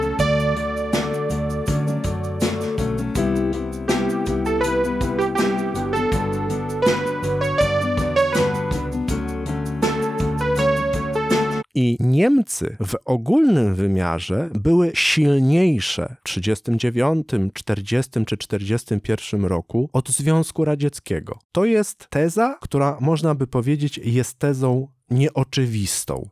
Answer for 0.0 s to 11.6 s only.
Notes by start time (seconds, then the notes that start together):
Already playing: C#2 A4
0.02 F#3 A3 C#4, shaker
0.19 D2 D3 F#3 A3 D5, kick, closed hi-hat, shaker
0.40 shaker
0.55 D3 F#3 A3, closed hi-hat
0.77 shaker
0.93 D3 F#3 A3, snare, closed hi-hat, shaker
1.14 shaker
1.30 D2 D3 F#3 A3, closed hi-hat, shaker
1.50 shaker
1.66 D3 F#3 A3 C#4, kick, closed hi-hat, shaker
1.87 F#3 A3 C#4, shaker
2.03 F#2 D3 F#3 A3, kick, closed hi-hat, shaker
2.24 shaker
2.40 D3 F#3 A3, snare, closed hi-hat, shaker
2.61 snare, shaker
2.78 B1 D3 F#3 A3 C#4, kick, closed hi-hat, shaker
2.98 F#3 A3 C#4, shaker
3.15 C2 C3 G3 B3 E4, kick, closed hi-hat, shaker
3.36 shaker
3.52 C3 G3 B3 E4, closed hi-hat
3.73 shaker
3.88 C3 G3 B3 E4 G4, snare, closed hi-hat, shaker
4.09 shaker
4.26 C2 C3 G3 B3 E4, kick, closed hi-hat, shaker
4.45 A4, shaker
4.61 C3 B4, closed hi-hat, shaker
4.65 G3 B3 E4
4.84 G3 B3 E4, shaker
5.01 C3 G3 B3 E4, kick, closed hi-hat, shaker
5.18 G4, closed hi-hat, shaker
5.35 C3 G3 B3 G4, snare, closed hi-hat, shaker
5.39 E4
5.58 shaker
5.74 G1 D3 F#3 B3 D4, closed hi-hat, shaker
5.93 B3 D4 A4, shaker
5.98 F#3
6.12 G1 G2 D3 F#3 B3 D4, kick, closed hi-hat, shaker
6.33 shaker
6.49 D3 F#3 B3 D4, closed hi-hat, shaker
6.69 shaker
6.82 G2 B4, snare, closed hi-hat, shaker
6.87 D3 F#3 B3 D4
7.06 shaker
7.22 G1 D3 F#3 B3 D4, closed hi-hat, shaker
7.41 C#5, shaker
7.58 G2 D3 F#3 B3 D5, kick, closed hi-hat, shaker
7.63 D4
7.81 F#3 B3 D4, shaker
7.97 E2 D3 F#3 B3 D4, kick, closed hi-hat, shaker
8.16 C#5, closed hi-hat, shaker
8.32 G2 D3 F#3 B4, snare, closed hi-hat, shaker
8.37 B3 D4
8.55 shaker
8.71 C#2 D3 F#3 B3, kick, closed hi-hat, shaker
8.75 D4
8.92 F#3 B3 D4, shaker
9.08 D2 D3 F#3 A3 C#4, kick, closed hi-hat, shaker
9.28 shaker
9.46 D3 F#3 A3 C#4, closed hi-hat
9.66 shaker
9.82 D3 F#3 A3 C#4 A4, snare, closed hi-hat, shaker
10.02 shaker
10.18 D2 D3 F#3 A3 C#4, kick, closed hi-hat, shaker
10.38 B4, shaker
10.56 D3 F#3 A3 C#4 C#5, closed hi-hat, shaker
10.76 F#3 A3 C#4, shaker
10.93 D3 F#3 A3 C#4, kick, closed hi-hat, shaker
11.13 A4, shaker
11.30 D3 F#3 A3 C#4 A4, snare, closed hi-hat, shaker
11.51 snare, shaker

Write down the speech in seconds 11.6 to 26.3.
I Niemcy w ogólnym wymiarze były silniejsze w 39, 40 czy 41 roku od Związku Radzieckiego. To jest teza, która można by powiedzieć jest tezą nieoczywistą.